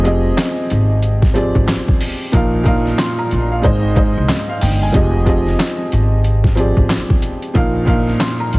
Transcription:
Already playing: F1 F3 C4 G4 G#4 D#5
0.03 F3 C4 G4 G#4 D#5, closed hi-hat
0.38 snare, clap, closed hi-hat
0.70 G#1, closed hi-hat
1.02 closed hi-hat
1.22 kick, snare
1.34 F3 C4 G4 G#4 D5, closed hi-hat
1.55 G#1, kick
1.68 snare, clap, closed hi-hat
1.88 kick
2.00 open hi-hat
2.32 A#1 A#2 F3 D#4 A#4 F5, kick, closed hi-hat
2.63 A#2 F3 D#4 A#4 F5, kick, closed hi-hat
2.86 snare
2.98 C6, snare, clap, closed hi-hat
3.18 A#5
3.31 A#1, closed hi-hat
3.51 F5
3.62 G#1 G#2 G#3 D#4 C5 D#5, kick, closed hi-hat
3.94 G#2 G#3 D#4 C5 D#5, kick, closed hi-hat
4.17 C2
4.29 snare, clap, closed hi-hat
4.49 F5
4.61 G1 G5, open hi-hat
4.83 G#5
4.92 F1 F3 C4 G4 G#4 D#5, kick, closed hi-hat
5.26 F3 C4 G4 G#4 D#5, kick, closed hi-hat
5.47 snare
5.60 snare, clap, closed hi-hat
5.92 G#1, closed hi-hat
6.24 closed hi-hat
6.44 kick, snare
6.55 F3 C4 G4 G#4 D5, closed hi-hat
6.77 G#1, kick
6.89 snare, clap, closed hi-hat
7.10 kick
7.22 closed hi-hat
7.42 closed hi-hat
7.54 A#1 A#2 F3 D#4 A#4 F5, kick, closed hi-hat
7.85 A#2 F3 D#4 A#4 F5, kick, closed hi-hat
8.07 snare
8.20 C6, snare, clap, closed hi-hat
8.40 A#5
8.53 A#1, closed hi-hat

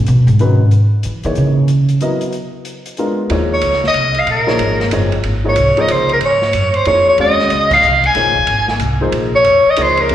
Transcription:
0.06 B2, closed hi-hat
0.27 G#2, closed hi-hat
0.39 D#3 G#3 C#4 F#4 B4, closed hi-hat
0.71 closed hi-hat
1.03 E3, closed hi-hat
1.23 D#3 E3 A#3 D#4 G#4 C#5, closed hi-hat
1.35 C#3, closed hi-hat
1.68 closed hi-hat
1.88 closed hi-hat
2.00 F#3 B3 E4 A#4 D#5, closed hi-hat
2.21 closed hi-hat
2.32 closed hi-hat
2.65 closed hi-hat
2.86 closed hi-hat
2.97 G#3 B3 D4 F4 A#4, closed hi-hat
3.30 D#2 F3 A#3 D#4 G#4 C#5, ride
3.54 C#5
3.61 C#2, hi-hat pedal, ride
3.73 snare
3.84 D#5, snare
3.94 C2, hi-hat pedal, ride
4.15 ride
4.19 F5
4.27 A#1, ride
4.31 A#4
4.47 F3 A#3 D#4 G#4 C#5, snare
4.59 G#1, ride
4.80 snare
4.91 F#1 F3 A#3 D#4 G#4 C#5, hi-hat pedal, ride
5.12 ride
5.24 G#1, ride
5.44 F3 A#3 D#4 G#4 C#5
5.49 C#5
5.56 C2, hi-hat pedal, ride
5.77 F3 A#3 D#4 G#4 C5, muted upright bass stroke, ride
5.81 D#5
5.88 C#2 C5, hi-hat pedal, ride
6.09 ride
6.13 A#4
6.21 G#2, ride
6.25 C#5
6.42 snare
6.53 F#2, hi-hat pedal, ride
6.74 C5, ride
6.85 F2 F3 A#3 D#4 G#4 C#5, ride
7.09 C#5
7.18 D#2 G#3 C#4 F#4 C5 D#5 F5, ride
7.39 snare
7.50 C#2, hi-hat pedal, ride
7.71 F5, kick, crash
7.83 C2, hi-hat pedal
8.03 G#5, kick, ride
8.15 A#1 F3 A#3 D#4 G#4 C#5, snare, ride
8.26 G#1
8.36 D#1, kick
8.47 G#1, ride
8.68 snare
8.79 C2, hi-hat pedal, ride
9.01 F3 A#3 D#4 G#4 C5
9.12 A#1, ride
9.35 C#5
9.44 F2, hi-hat pedal, ride
9.66 muted upright bass stroke
9.70 D#5
9.76 C#2 F3 A#3 D#4 G#4 C#5, hi-hat pedal, ride
9.81 C5
9.97 A#4, ride
10.09 D#2 F#3 B3 E4 A4 D5, ride

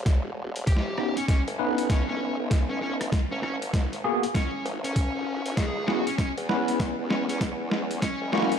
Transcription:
Already playing: E1
0.06 kick, snare, closed hi-hat
0.56 closed hi-hat
0.67 D#1 G4, kick, closed hi-hat
0.76 snare
0.98 B3 C#4 D#4 G4, cross-stick
1.17 C#4, closed hi-hat
1.28 C#4, kick, snare, closed hi-hat
1.48 G1, closed hi-hat
1.59 B3 C#4 D#4 B4
1.78 closed hi-hat
1.90 C#4, kick, snare, closed hi-hat
2.09 G1 C#4
2.39 G1
2.51 kick, snare, closed hi-hat
2.70 C#4
2.82 C#4
3.01 cross-stick, closed hi-hat
3.12 kick, snare, closed hi-hat
3.31 G#1 C#4
3.43 C#4, cross-stick
3.62 closed hi-hat
3.73 G#1, kick, snare, closed hi-hat
3.93 closed hi-hat
4.04 A#3 B3 F#4 G#4
4.23 closed hi-hat
4.35 C#4, kick, snare, closed hi-hat
4.65 G#1, closed hi-hat
4.84 C#4, closed hi-hat
4.96 kick, closed hi-hat
5.15 G#1
5.45 G#1, closed hi-hat
5.57 C#2 G#4, kick, snare, closed hi-hat
5.87 B3 C#4 E4 F#4 G#4, snare
6.07 C#4, closed hi-hat
6.18 C#4, kick, snare, closed hi-hat
6.37 E2, closed hi-hat
6.49 B3 C#4 E4 B4, snare
6.68 closed hi-hat
6.79 kick, snare, closed hi-hat
6.99 E2
7.10 C#4, snare
7.29 E2 C#4, closed hi-hat
7.41 kick, snare, closed hi-hat
7.71 snare
7.91 closed hi-hat
8.02 C#4, kick, snare, closed hi-hat
8.22 F#1
8.32 A#3 C#4 E4 F#4, snare
8.38 snare
8.42 snare
8.47 snare
8.52 snare, closed hi-hat
8.55 snare

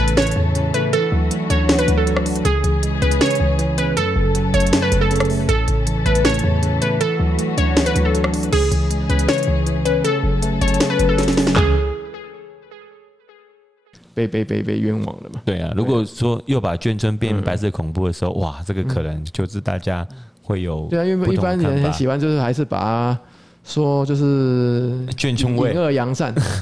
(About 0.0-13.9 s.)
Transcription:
Already playing: A2 C#3 E3 C#4 A4
0.00 A1 A3 B4
0.08 closed hi-hat
0.17 A2 C#5, snare, closed hi-hat
0.22 closed hi-hat
0.27 closed hi-hat
0.31 closed hi-hat
0.36 E2 C#3
0.55 C#3, closed hi-hat
0.74 A3 B4, closed hi-hat
0.93 E3 D4 F#4 A4, closed hi-hat
1.12 D2 F#3
1.31 A3, closed hi-hat
1.50 D2 D4 C#5, closed hi-hat
1.69 E3, snare, closed hi-hat
1.79 B4, closed hi-hat
1.88 D2 F#3, closed hi-hat
1.97 A4
2.07 F#3, closed hi-hat
2.17 cross-stick
2.25 D4, closed hi-hat, open hi-hat
2.35 closed hi-hat
2.45 C#2 C#3 E3 C#4 G#4, closed hi-hat
2.64 C#2 E3, closed hi-hat
2.83 G#3, closed hi-hat
3.02 C#2 C#4 B4, closed hi-hat
3.11 closed hi-hat
3.21 C#3 C#5, snare, closed hi-hat
3.26 closed hi-hat
3.30 closed hi-hat
3.35 closed hi-hat
3.40 C#2 E3
3.59 E3, closed hi-hat
3.78 C#4 B4, closed hi-hat
3.96 F#2 F#3 C#4 A4, closed hi-hat
4.16 F#1 C#3
4.35 F#3, closed hi-hat
4.54 F#1 A3 C#5, closed hi-hat
4.60 closed hi-hat
4.67 closed hi-hat
4.73 F#2, snare, closed hi-hat
4.82 B4
4.92 F#1 C#3, closed hi-hat
5.01 A4
5.11 C#3, closed hi-hat
5.16 closed hi-hat
5.20 cross-stick, closed hi-hat
5.25 closed hi-hat
5.30 A3, open hi-hat
5.49 A1 A2 E3 A4, closed hi-hat
5.68 A1 C#3, closed hi-hat
5.87 E3, closed hi-hat
6.06 A1 A3 B4, closed hi-hat
6.15 closed hi-hat
6.25 A2 C#5, snare, closed hi-hat
6.29 closed hi-hat
6.34 closed hi-hat
6.39 closed hi-hat
6.44 E2 C#3
6.63 C#3, closed hi-hat
6.82 A3 B4, closed hi-hat
7.00 E3 D4 F#4 A4, closed hi-hat
7.20 D2 F#3
7.38 A3, closed hi-hat
7.57 D2 D4 C#5, closed hi-hat
7.77 E3, snare, closed hi-hat
7.86 B4, closed hi-hat
7.96 D2 F#3, closed hi-hat
8.05 A4
8.15 F#3, closed hi-hat
8.24 cross-stick
8.33 D4, closed hi-hat, open hi-hat
8.43 closed hi-hat
8.53 C#2 C#3 E3 C#4 G#4, closed hi-hat, crash
8.72 C#2 E3, closed hi-hat
8.90 G#3, closed hi-hat
9.09 C#2 C#4 B4, closed hi-hat
9.19 closed hi-hat
9.28 C#3 C#5, snare, closed hi-hat
9.33 closed hi-hat
9.38 closed hi-hat
9.43 closed hi-hat
9.48 C#2 E3
9.66 E3, closed hi-hat
9.85 C#4 B4, closed hi-hat
10.04 C#3 F#3 A4, closed hi-hat
10.23 F#1 F#3
10.42 A3, closed hi-hat
10.61 F#1 C#4 C#5, closed hi-hat
10.68 closed hi-hat
10.74 closed hi-hat
10.80 C#3, snare, closed hi-hat
10.90 B4
10.99 F#1 F#3, closed hi-hat
11.09 A4
11.18 F#3, snare, closed hi-hat
11.23 closed hi-hat
11.28 snare, closed hi-hat
11.33 closed hi-hat
11.37 C#4, snare, open hi-hat
11.47 snare
11.56 C#2 C#3 E3 G#3 C#4 G#4, kick, clap, floor tom

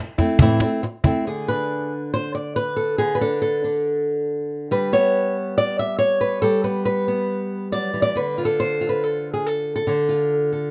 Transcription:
0.18 A3 C4 E4, cajon bass, cajon slap
0.39 A2 E3 A3 C4 E4, cajon bass
0.60 A3 C4 E4, cajon slap
0.83 muted nylon-string guitar stroke
1.04 A3 C4 E4, cajon bass
1.27 D3 G#4
1.48 D4 B4
2.14 C5
2.35 D5
2.56 B4
2.76 A4
2.98 D3 G#4
3.15 B4
3.21 D4 A4
3.42 A4
3.64 D4
4.71 G3 B4
4.93 B3 C#5
5.58 D5
5.79 E5
5.99 C#5
6.21 B4
6.42 G3 A4
6.64 B3 B4
6.85 B4
7.08 B3
7.72 F#3 D5
7.94 E3
8.02 D5
8.15 D3 B4
8.38 F4
8.45 A4
8.60 C5
8.81 F4
8.89 B4
9.04 A4
9.34 G#4
9.46 A4
9.76 A4
9.87 D3 C5
10.09 F4
10.52 A4

